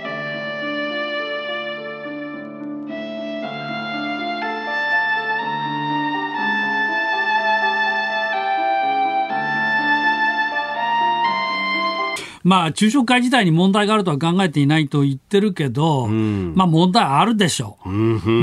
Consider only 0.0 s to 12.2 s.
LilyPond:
<<
  \new Staff \with { instrumentName = "Violin" } { \time 3/4 \key d \minor \tempo 4 = 61 d''2 r8 e''8 | f''4 a''4 bes''4 | a''2 g''4 | a''4. bes''8 c'''4 | }
  \new Staff \with { instrumentName = "Grand piano" } { \time 3/4 \key d \minor d,16 a,16 d'16 f'16 a'16 f'16 a'16 d'16 a,16 d'16 a,16 d'16 | d,16 a,16 d'16 f'16 a'16 d''16 f''16 a'16 d,16 d16 d'16 g'16 | cis,16 cis16 e'16 g'16 e''16 g'16 g''16 e''16 g'16 e'16 cis16 e'16 | d,16 a,16 d'16 f'16 f''16 d''16 f''16 f'16 c,16 g,16 e'16 g'16 | }
>>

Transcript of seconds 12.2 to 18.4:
まあ、昼食会自体に問題があるとは考えていないと言ってるけど、ん。まあ、問題あるでしょう。うん。